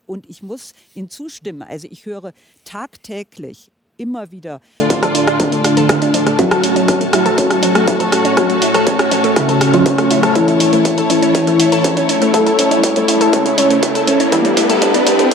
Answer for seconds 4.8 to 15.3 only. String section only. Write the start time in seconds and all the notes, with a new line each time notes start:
Already playing: F4 D5 A5
6.39 F#4
6.45 C#5
10.35 E4
14.40 B4
15.02 G5